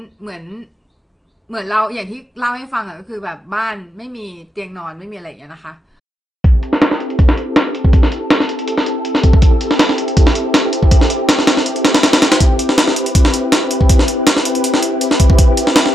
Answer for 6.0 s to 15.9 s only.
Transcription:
6.44 string machine C4 E4 G4 A4, kick, closed hi-hat
6.63 closed hi-hat
6.73 snare
6.82 snare, closed hi-hat
6.91 snare
7.00 closed hi-hat
7.10 closed hi-hat
7.19 kick, closed hi-hat
7.29 snare
7.37 closed hi-hat
7.56 snare, closed hi-hat
7.75 closed hi-hat
7.84 kick
7.93 kick, closed hi-hat
8.03 snare
8.12 closed hi-hat
8.30 snare, closed hi-hat
8.40 snare
8.49 closed hi-hat
8.59 closed hi-hat
8.68 closed hi-hat
8.78 snare
8.86 closed hi-hat
9.05 closed hi-hat
9.15 snare
9.23 kick, closed hi-hat
9.33 kick
9.42 kick, closed hi-hat
9.61 closed hi-hat
9.71 snare
9.79 snare, closed hi-hat
9.89 snare
9.98 closed hi-hat
10.08 closed hi-hat
10.17 kick, closed hi-hat
10.27 snare
10.35 closed hi-hat
10.54 snare, closed hi-hat
10.73 closed hi-hat
10.83 kick
10.91 kick, closed hi-hat
11.01 snare
11.10 closed hi-hat
11.29 snare, closed hi-hat
11.39 snare
11.47 snare, closed hi-hat
11.57 snare
11.66 closed hi-hat
11.76 closed hi-hat
11.85 snare, closed hi-hat
11.94 snare, closed hi-hat
12.03 snare, closed hi-hat
12.13 snare, closed hi-hat
12.22 snare, closed hi-hat
12.32 snare, closed hi-hat
12.40 string machine B4, kick, closed hi-hat
12.59 closed hi-hat
12.69 snare
12.78 snare, closed hi-hat
12.88 snare
12.96 closed hi-hat
13.06 closed hi-hat
13.15 kick, closed hi-hat
13.25 snare
13.34 closed hi-hat
13.52 snare, closed hi-hat
13.71 closed hi-hat
13.81 kick
13.89 kick, closed hi-hat
13.99 snare
14.08 closed hi-hat
14.27 snare, closed hi-hat
14.37 snare
14.45 closed hi-hat
14.55 closed hi-hat
14.64 closed hi-hat
14.74 snare
14.82 closed hi-hat
15.01 closed hi-hat
15.11 snare
15.20 kick, closed hi-hat
15.30 kick
15.39 kick, closed hi-hat
15.57 closed hi-hat
15.67 snare
15.76 snare, closed hi-hat
15.86 snare

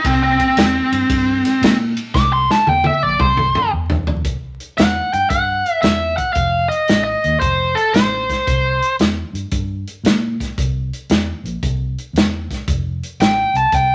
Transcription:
0.04 fingered electric bass C2, lead electric guitar C4, kick, ride
0.23 lead electric guitar C4
0.40 kick, ride
0.57 fingered electric bass E2, snare, ride
0.92 fingered electric bass G2, ride
1.10 fingered electric bass G2, kick, ride
1.45 snare, ride
1.61 fingered electric bass A#2, snare, ride
1.97 ride
2.14 fingered electric bass C2, lead electric guitar D6, kick, snare
2.33 lead electric guitar C6
2.51 lead electric guitar A5, snare
2.67 fingered electric bass E2, lead electric guitar G5, high tom
2.84 lead electric guitar E5, high tom
3.03 fingered electric bass A#1, lead electric guitar D5
3.19 fingered electric bass C2, lead electric guitar C5, kick, mid tom
3.37 mid tom
3.55 mid tom
3.73 fingered electric bass E2
3.90 floor tom
4.07 floor tom
4.25 fingered electric bass C2, kick, closed hi-hat
4.60 closed hi-hat
4.78 fingered electric bass E2, lead electric guitar F#5, snare, closed hi-hat
5.13 fingered electric bass G2, lead electric guitar G5, closed hi-hat
5.30 fingered electric bass G2, lead electric guitar F#5, kick, closed hi-hat
5.66 closed hi-hat
5.82 fingered electric bass E2, lead electric guitar E5, snare, closed hi-hat
6.17 lead electric guitar F#5, kick, closed hi-hat
6.33 fingered electric bass F1, lead electric guitar F5, kick, closed hi-hat
6.68 lead electric guitar D#5, closed hi-hat
6.88 fingered electric bass A1, snare, closed hi-hat
7.04 lead electric guitar D#5
7.24 fingered electric bass D#2, closed hi-hat
7.40 fingered electric bass F1, lead electric guitar C5, kick, closed hi-hat
7.75 lead electric guitar A4, closed hi-hat
7.93 fingered electric bass A1, lead electric guitar C5, snare, closed hi-hat
8.30 kick, snare, closed hi-hat
8.47 fingered electric bass C2, kick, closed hi-hat
8.82 closed hi-hat
8.99 fingered electric bass E2, snare, closed hi-hat
9.33 fingered electric bass G2, closed hi-hat
9.51 fingered electric bass G2, kick, closed hi-hat
9.87 closed hi-hat
10.04 fingered electric bass A#2, snare, closed hi-hat
10.40 kick, snare, closed hi-hat
10.58 fingered electric bass C2, kick, closed hi-hat
10.93 closed hi-hat
11.09 fingered electric bass E2, snare, closed hi-hat
11.44 fingered electric bass A#1, closed hi-hat
11.63 fingered electric bass C2, kick, closed hi-hat
11.98 closed hi-hat
12.13 fingered electric bass E2, closed hi-hat
12.17 snare
12.50 kick, snare, closed hi-hat
12.68 fingered electric bass F1, kick, closed hi-hat
13.03 closed hi-hat
13.20 fingered electric bass A1, lead electric guitar G5, snare, closed hi-hat
13.54 fingered electric bass C2, lead electric guitar A5, closed hi-hat
13.72 fingered electric bass C2, lead electric guitar G5, kick, closed hi-hat

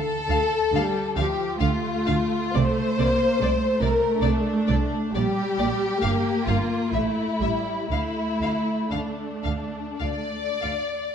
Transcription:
Already playing: violin section A4
0.29 double bass section D2, cello section D3, violin section F5
0.73 double bass section D2, cello section D3, viola section G3, violin section F5
1.17 double bass section D2, cello section D3, viola section F3, violin section G4 F5
1.60 double bass section D2, cello section D3, viola section A3, violin section F4 F5
2.07 double bass section D2, cello section D3, violin section F5
2.55 double bass section C2, cello section C3, viola section A3, violin section C5 D5
2.99 double bass section C2, cello section C3, viola section A#3, violin section D5
3.40 double bass section C2, cello section C3, viola section A3, violin section D5
3.81 double bass section C2, cello section C3, violin section A#4 D5
4.22 double bass section C2, cello section C3, violin section D4 D5
4.68 double bass section C2, cello section C3, violin section D5
5.15 double bass section A#1, cello section A#2, viola section G3, violin section G4 D5
5.59 double bass section A#1, cello section A#2, violin section D5
6.02 double bass section G1, cello section G2, viola section A#3, violin section F5
6.47 double bass section G1, cello section G2, violin section F4 F5
6.93 double bass section A1, cello section A2, viola section A3, violin section E4 E5
7.41 double bass section A1, cello section A2, viola section G3, violin section E5
7.91 double bass section D2, cello section D3, viola section A3, violin section E4 F5
8.41 double bass section D2, cello section D3, violin section F5
8.90 double bass section D2, cello section D3, violin section D4 F5
9.44 double bass section D2, cello section D3, violin section F5
10.00 double bass section D2, cello section D3, violin section D5 F5
10.62 double bass section D2, cello section D3, violin section F5

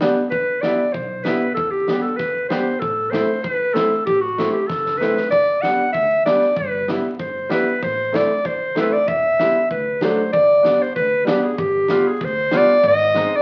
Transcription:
0.01 upright piano G3 B3 D4, snare
0.30 upright bass E2, clarinet B4, kick
0.61 upright piano G3 B3 E4, clarinet D5, snare
0.92 upright bass B1, clarinet C5, kick
1.23 upright piano G3 B3, clarinet B4, snare
1.28 upright piano E4
1.54 upright bass E2, clarinet A4, kick
1.71 clarinet G4
1.88 upright piano G3 B3 G4, snare
2.02 clarinet A4
2.17 upright bass E2, clarinet B4, kick, snare
2.49 upright piano G3 B3 G4, clarinet C5, snare
2.79 upright bass A1, clarinet A4, kick
3.11 upright piano A3 C4 E4, clarinet C5, snare
3.43 upright bass E2, clarinet B4, kick
3.74 upright piano A3 C4 E4, clarinet A4, snare
4.06 upright bass A1, clarinet G4, kick
4.21 clarinet F#4
4.38 upright piano A3 C4 E4, snare
4.52 clarinet G4
4.67 upright bass F#1, clarinet A4, kick, snare
4.86 snare
4.98 upright piano A3, clarinet B4, snare
5.02 upright piano C4 E4
5.17 snare
5.30 upright bass G1, clarinet D5, kick
5.61 clarinet F#5, snare
5.66 upright piano G3 B3 D4
5.93 upright bass D2, clarinet E5, kick
6.26 upright piano G3 B3 D4, clarinet D5, snare
6.42 snare
6.57 upright bass G1, clarinet B4, kick
6.88 upright piano G3 B3 E4, snare
7.19 upright bass G1, clarinet C5, kick
7.49 upright piano G3 B3 E4, clarinet B4, snare
7.83 upright bass A1, clarinet C5, kick
8.12 upright piano A3 C4 E4, clarinet D5, snare
8.45 upright bass E2, clarinet C5, kick
8.75 upright piano A3 C4 E4, clarinet B4, snare
8.81 clarinet A4 B4
8.92 clarinet D5
9.08 upright bass E1, clarinet E5, kick
9.39 upright piano G3 B3 E4, snare
9.70 upright bass D2, clarinet B4, kick
10.01 upright piano F#3 A3 D4, clarinet C5, snare
10.33 upright bass G1, clarinet D5, kick
10.63 upright piano G3 B3 D4, snare
10.82 clarinet C5
10.95 upright bass D2, clarinet B4, kick
11.25 upright piano G3 B3 D4, clarinet G4, snare
11.43 clarinet G#4
11.58 upright bass G1, clarinet G4, kick
11.88 upright piano G3 B3 F4, snare
12.07 clarinet G#4
12.21 upright bass D2, clarinet C5, kick
12.51 upright piano G3 B3 F4, snare
12.57 clarinet D5
12.83 upright bass G#1, kick
12.88 clarinet D#5
13.14 upright piano G#3 C4 D#4, snare
13.36 clarinet D5

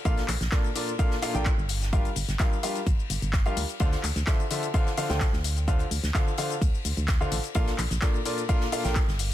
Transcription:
0.05 fm bass A#1, upright piano A#2 D4 F4 A4 A#4 F5, kick, closed hi-hat, ride, shaker
0.18 snare, closed hi-hat, shaker
0.28 fm bass A#1, clap, open hi-hat, ride, shaker
0.41 fm bass A#1, snare, closed hi-hat, shaker
0.51 upright piano A#2 D4 F4 A4 A#4 D5, kick, snare, clap, closed hi-hat, ride, shaker
0.64 ride, shaker
0.76 upright piano A#2 D4 F4 A4 A#4 D5, open hi-hat, ride, shaker
0.88 closed hi-hat, shaker
0.99 upright piano A#2 D4 F4 A4 A#4 F5, kick, closed hi-hat, ride, shaker
1.11 snare, shaker
1.22 upright piano A#2 D4 F4 A4 A#4 F5, snare, open hi-hat, ride, shaker
1.34 fm bass A#1, upright piano A#2 D4 F4 A4 A#4 G5, closed hi-hat, ride, shaker
1.45 kick, clap, closed hi-hat, ride, shaker
1.58 fm bass G1, shaker
1.69 open hi-hat, ride, shaker
1.82 snare, closed hi-hat, shaker
1.93 upright piano G3 D4 F4 G4 A#4 F5, kick, closed hi-hat, ride, shaker
2.05 closed hi-hat, ride, shaker
2.16 fm bass G1, open hi-hat, ride, shaker
2.29 fm bass G1, snare, closed hi-hat, shaker
2.39 upright piano G3 D4 F4 G4 A#4 F5, kick, snare, clap, closed hi-hat, ride, shaker
2.53 shaker
2.63 upright piano G3 D4 F4 G4 A#4 F5, open hi-hat, ride, shaker
2.75 closed hi-hat, ride, shaker
2.87 fm bass G1, kick, closed hi-hat, ride, shaker
3.00 shaker
3.10 fm bass G1, open hi-hat, ride, shaker
3.22 fm bass G1, closed hi-hat, shaker
3.33 kick, snare, clap, closed hi-hat, ride, shaker
3.46 upright piano G3 D4 F4 G4 A#4 F5, closed hi-hat, shaker
3.57 fm bass D2, open hi-hat, ride, shaker
3.69 closed hi-hat, ride, shaker
3.80 fm bass D2, upright piano D3 D4 F4 A4 C5 F5, kick, closed hi-hat, ride, shaker
3.92 snare, closed hi-hat, shaker
4.03 fm bass D2, clap, open hi-hat, ride, shaker
4.15 fm bass D2, snare, closed hi-hat, shaker
4.27 upright piano D3 D4 F4 A4 C5 E5, kick, snare, clap, closed hi-hat, ride, shaker
4.40 ride, shaker
4.51 upright piano D3 D4 F4 A4 C5 E5, open hi-hat, ride, shaker
4.63 closed hi-hat, shaker
4.74 upright piano D3 D4 F4 A4 C5 F5, kick, closed hi-hat, ride, shaker
4.86 snare, shaker
4.97 upright piano D3 D4 F4 A4 C5 F5, open hi-hat, shaker
5.10 fm bass D2, upright piano D3 D4 F4 A4 C5 G5, snare, closed hi-hat, shaker
5.20 kick, snare, clap, closed hi-hat, ride, shaker
5.33 fm bass D2, snare, shaker
5.44 open hi-hat, ride, shaker
5.57 closed hi-hat, shaker
5.68 upright piano D3 D4 F4 A4 C5 F5, kick, closed hi-hat, ride, shaker
5.79 closed hi-hat, ride, shaker
5.91 fm bass D2, open hi-hat, ride, shaker
6.03 fm bass D2, snare, closed hi-hat, shaker
6.14 upright piano D3 D4 F4 A4 C5 F5, kick, snare, clap, closed hi-hat, ride, shaker
6.28 shaker
6.37 upright piano D3 D4 F4 A4 C5 F5, open hi-hat, ride, shaker
6.50 closed hi-hat, ride, shaker
6.61 fm bass D2, kick, closed hi-hat, ride, shaker
6.75 shaker
6.85 fm bass D2, open hi-hat, ride, shaker
6.97 fm bass D2, closed hi-hat, shaker
7.08 kick, snare, clap, closed hi-hat, ride, shaker
7.21 upright piano D3 D4 F4 A4 C5 F5, shaker
7.32 fm bass A1, open hi-hat, ride, shaker
7.43 closed hi-hat, ride, shaker
7.55 fm bass A#1, upright piano A#2 D4 F4 A4 A#4 F5, kick, closed hi-hat, ride, shaker
7.67 snare, closed hi-hat, shaker
7.78 fm bass A#1, clap, open hi-hat, ride, shaker
7.90 fm bass A#1, snare, closed hi-hat, shaker
8.01 upright piano A#2 D4 F4 A4 A#4 D5, kick, snare, clap, closed hi-hat, ride, shaker
8.14 ride, shaker
8.25 upright piano A#2 D4 F4 A4 A#4 D5, open hi-hat, ride, shaker
8.38 closed hi-hat, shaker
8.49 upright piano A#2 D4 F4 A4 A#4 F5, kick, closed hi-hat, ride, shaker
8.61 snare, shaker
8.72 upright piano A#2 D4 F4 A4 A#4 F5, open hi-hat, shaker
8.85 fm bass A#1, upright piano A#2 D4 F4 A4 A#4 G5, snare, closed hi-hat, shaker
8.95 kick, snare, clap, closed hi-hat, ride, shaker
9.08 fm bass G1, snare, shaker
9.19 open hi-hat, ride, shaker

